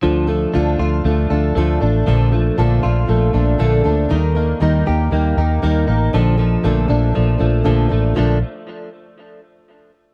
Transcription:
X:1
M:4/4
L:1/8
Q:1/4=118
K:Bb
V:1 name="Steel-string acoustic guitar"
[D,F,DFA] [DFA] [D,F,DFA] [DFA] [F,DFA] [DFA] [D,F,DFA] [DFA] | [B,,D,F,B,DA] [F,B,DA] [B,,D,F,B,DA] [F,B,DA] [F,B,DA] [F,B,DA] [B,,D,F,B,DA] [F,B,DA] | [E,G,B,EB] [B,EB] [E,G,B,EB] [B,EB] [G,B,EB] [B,EB] [E,G,B,EB] [B,EB] | [B,,D,F,B,DA] [F,B,DA] [B,,D,F,B,DA] [F,B,DA] [F,B,DA] [F,B,DA] [B,,D,F,B,DA] [F,B,DA] |
[B,,D,F,B,DA] z6 z |]
V:2 name="Clean electric guitar"
F, A, D F A, D A, D | F, A, D F A, D A, D | E, B, E G B, E B, E | F, F, A, D F, A, F, A, |
[F,A,D] z6 z |]
V:3 name="Fingered electric bass" clef=bass
D,,2 D,, D,, D,, D,, D,, A,,, | B,,,2 B,,, B,,, B,,, B,,, B,,, D,, | E,,2 E,, E,, E,, E,, E,, A,,, | B,,,2 B,,, B,,, B,,, B,,, B,,, A,,, |
B,,, z6 z |]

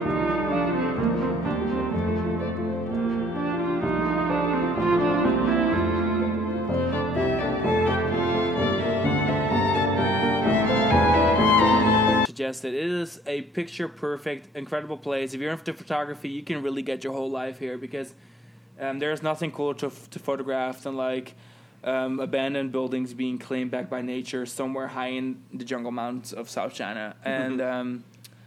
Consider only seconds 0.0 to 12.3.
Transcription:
X:1
M:2/4
L:1/8
Q:1/4=128
K:Fmix
V:1 name="Violin"
A4 | B2 G2 | A2 d c | G4 |
F2 A2 | [K:F] F2 G2 | A2 A c | c d e d |
a g f2 | d e ^f e | b a g2 | e f ^g e |
c' b a2 |]
V:2 name="Viola"
E2 D C | B, C D C | A,3 z | B,2 D F |
E2 D C | [K:F] F D C E | F3 z | C D E D |
A G F2 | B,2 C2 | B,4 | C2 D2 |
C4 |]
V:3 name="Grand piano"
(3C,, F, A (3f F A | (3D,, F, [FB] (3E,, G, [CB] | (3F,, F, F (3c F C | (3B,,, F, F (3d F D |
(3C,, A, F (3c A F | [K:F] (3A,,, A, [CF] (3C,, B, [CE] | (3F,, A, F (3c A F | [F,,,F,,] [A,CA] [C,,C,] [B,DA] |
[F,,,F,,] [A,CA] [F,,,F,,] [A,CA] | [G,,,G,,] [G,B,B] [D,,D,] [A,Dc] | [G,,,G,,] [B,DB] [G,,,G,,] [B,DB] | [A,,,A,,] [A,Cc] [E,,,E,,] [=B,Ed] |
[A,,,A,,] [CEc] [A,,,A,,] [CEc] |]
V:4 name="Cello"
E, G, F,2 | F,2 E,2 | F,3 z | F,4- |
F,4 | [K:F] F,2 B,2 | A,3 z | z2 G2 |
F2 A2 | B2 A2- | A2 B2 | A2 =B2 |
A4 |]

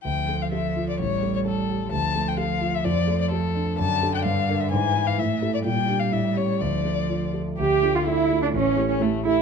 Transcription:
X:1
M:2/4
L:1/16
Q:1/4=128
K:Dm
V:1 name="Violin"
g3 f e3 d | ^c3 c A4 | a3 g f3 e | d3 d A4 |
a3 g f3 e | ^g3 f e3 d | g3 f e2 ^c2 | d6 z2 |
G3 F E3 D | ^C3 C A,2 E2 |]
V:2 name="Grand piano"
D,,2 A,2 A2 F2 | A,,,2 A,2 A2 G2 | D,,2 A,2 A2 F2 | F,,2 A,2 A2 D2 |
^F,,2 [DA]2 G,,2 [DB]2 | ^G,,2 [E=B]2 A,,2 [EA]2 | B,,2 [DG]2 A,,2 [^CG]2 | D,,2 A,2 F2 A2 |
D,,2 [A,DF]2 [A,DF]2 [A,DF]2 | A,,,2 [A,EG]2 [A,EG]2 [A,EG]2 |]
V:3 name="Cello"
F,8 | G,8 | F,8- | F,8 |
D,8 | E,4 A,4 | G,8 | F,6 z2 |
G3 F E3 D | ^C3 C A,2 E2 |]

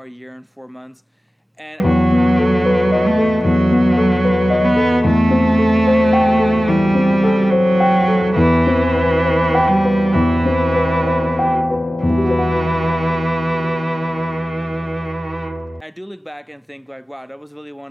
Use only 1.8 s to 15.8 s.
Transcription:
X:1
M:4/4
L:1/8
Q:1/4=70
K:Em
V:1 name="Upright piano"
(3E,, B, A (3B ^d A (3E,, B, A (3B d A | (3E,, C A (3c g A (3E, C A (3c g A | (3E,, C B (3c g B (3E,, C B (3c g B | [E,,E,G,FBf]8 |]
V:2 name="Cello" clef=bass
F,3 A, F,3 B, | A,4 G,2 F,2 | E,3 G, E,3 z | E,8 |]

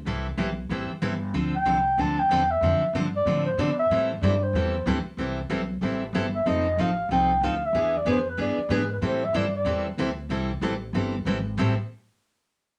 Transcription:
X:1
M:4/4
L:1/8
Q:"Swing" 1/4=188
K:Am
V:1 name="Clarinet"
z8 | z g3 a g2 e- | e2 z d2 c d e- | e z d c3 z2 |
z6 z e | _e2 f2 g2 f =e- | e d c B d2 B B | c e d d2 z3 |
z8 | z8 |]
V:2 name="Steel-string acoustic guitar"
[E,G,CEA] z [E,G,CEA] z [E,G,CEA] z [E,G,CEA] z | [D,F,CDA] z [D,F,CDA] z [D,F,CDA] z [D,F,CDA] z | [D,F,CDA] z [D,F,CDA] z [D,F,CDA] z [D,F,CDA] z | [E,G,CEA] z [E,G,CEA] z [E,G,CEA] z [E,G,CEA] z |
[E,G,CEA] z [E,G,CEA] z [E,G,CEA] z [E,G,CEA] z | [F,C_EA] z [F,CEA] z [F,CEA] z [F,CEA] z | [E,B,D^G] z [E,B,DG] z [E,B,DG] z [E,B,DG] z | [E,G,CEA] z [E,G,CEA] z [E,G,CEA] z [E,G,CEA] z |
[E,G,CEA] z [E,G,CEA] z [E,G,CEA] z [E,G,CEA] z | [A,,E,G,CEA] z6 z |]
V:3 name="Steel-string acoustic guitar"
z8 | z8 | z8 | [E,G,CEA] z [E,G,CEA] z [E,G,CEA] z [E,G,CEA] z |
[E,G,CEA] z [E,G,CEA] z [E,G,CEA] z [E,G,CEA] z | [F,C_EA] z [F,CEA] z [F,CEA] z [F,CEA] z | [E,B,D^GB] z [E,B,DGB] z [E,B,DGB] z [E,B,DGB] z | [E,G,CEA] z [E,G,CEA] z [E,G,CEA] z [E,G,CEA] z |
[E,G,CEA] z [E,G,CEA] z [E,G,CEA] z [E,G,CEA] z | [A,,E,G,CEA] z6 z |]
V:4 name="Upright bass" clef=bass
C,,2 B,,,2 A,,, z G,,,2 | D,,2 C,,2 D,,2 E,,2 | F,, z G,,2 A,,2 B,,2 | A,,2 G,,2 E,,2 D,, z |
C,,2 B,,,2 A,,,2 G,,,2 | F,,,2 A,,,2 C,,2 D,,2 | E,,2 F,,2 G,, z ^G,,2 | A,,2 G,,2 E,,2 D,,2 |
C,,2 A,,,2 G,,,2 ^G,,,2 | A,,, z6 z |]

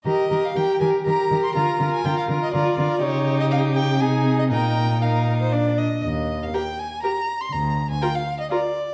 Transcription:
X:1
M:3/4
L:1/16
Q:1/4=121
K:Eb
V:1 name="Violin"
e3 f g2 a2 b3 c' | b3 a g f2 e d4 | _d3 e f2 g2 a3 e | g4 f4 z4 |
e3 f g2 a2 b3 c' | b3 a g f2 e d4 |]
V:2 name="Violin"
B2 B2 B2 B2 B2 B2 | B2 B2 B2 B2 B2 B2 | G8 A4 | B4 B3 c d2 e2 |
z4 B4 B4 | z4 B4 B4 |]
V:3 name="Viola"
G2 G2 G2 G2 G2 G2 | F2 F2 F2 F2 F2 F2 | E8 E4 | E4 E4 D2 z2 |
z4 G4 G4 | z4 F4 F4 |]
V:4 name="Cello" clef=bass
E,2 E,2 E,2 E,2 E,2 E,2 | D,2 D,2 D,2 D,2 D,2 D,2 | _D,8 C,4 | B,,8- B,,2 z2 |
E,,4 z8 | D,,4 z8 |]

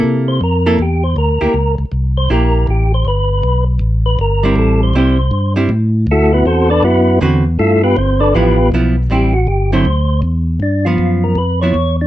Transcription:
X:1
M:4/4
L:1/8
Q:"Swing" 1/4=159
K:Gmix
V:1 name="Tonewheel organ"
z c _B2 G c B2- | _B z2 c ^A2 G c | B3 z2 B _B2 | A c c3 z3 |
[A,E^FA] [B,EFB] [CFAc] [DABd] [B,EFB]2 z2 | [A,EFA] [B,FGB] [Cc] [DABd] [B,FGB]2 z2 | G ^F G c3 z2 | D F2 _B =B ^c2 D |]
V:2 name="Hollow-body jazz guitar"
[_B,EA]2 z [B,EA] z3 [B,EG] | z4 [^A,EG]3 z | z6 z [G,CE]- | [G,CE]2 [G,CE] z2 [G,CE] z2 |
z6 [D,C^FB] z | z4 [F,B,E] z [F,B,E] z | [G,CE] z2 [D,^F,CE] z4 | z [F,B,]3 z [F,B,E] z2 |]
V:3 name="Tonewheel organ" clef=bass
C,2 F,,2 E,,2 D,, D,, | ^C,, C,, =C,,2 ^A,,,2 =A,,,2 | G,,,2 B,,,2 A,,,2 G,,,2 | A,,,2 C,,2 G,,2 A,,2 |
D,,2 E,,2 ^F,,2 E,,2 | G,,2 G,,,2 A,,,2 B,,,2 | A,,,2 G,,,2 D,,2 E,,2 | G,,2 ^F,,2 =F,,2 E,,2 |]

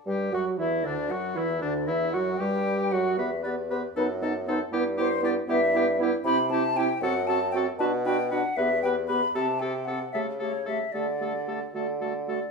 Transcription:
X:1
M:6/8
L:1/8
Q:3/8=77
K:Em
V:1 name="Flute"
g f e d f e | d e f g2 f | e d c B ^d c | B c d e2 z |
b a g f a g | a g f e g b | a g f e ^c e | d3 z2 d |]
V:2 name="Oboe"
G F E D F E | D E F G2 F | B B B A A A | G G G G G G |
G G G A A A | B B B B B B | A A A A A A | A A A A A A |]
V:3 name="Clarinet"
G F E D F E | D E F G2 F | G G G ^D D D | E E E E E E |
E E E F F F | F F F G G G | G G G G G G | G G G F F F |]
V:4 name="French horn"
G, F, E, D, F, E, | D, E, F, G,2 F, | B, B, B, B, B, B, | B, B, B, B, B, B, |
C C C C C C | D D D B, B, B, | C C C A, A, A, | A, A, A, A, A, A, |]
V:5 name="Bassoon" clef=bass
G,, F,, E,, D,, F,, E,, | D,, E,, F,, G,,2 F,, | E,,3 F,,3 | G,,3 G,,3 |
C,3 F,,3 | B,,3 E,,3 | C,3 ^C,3 | D,3 D,3 |]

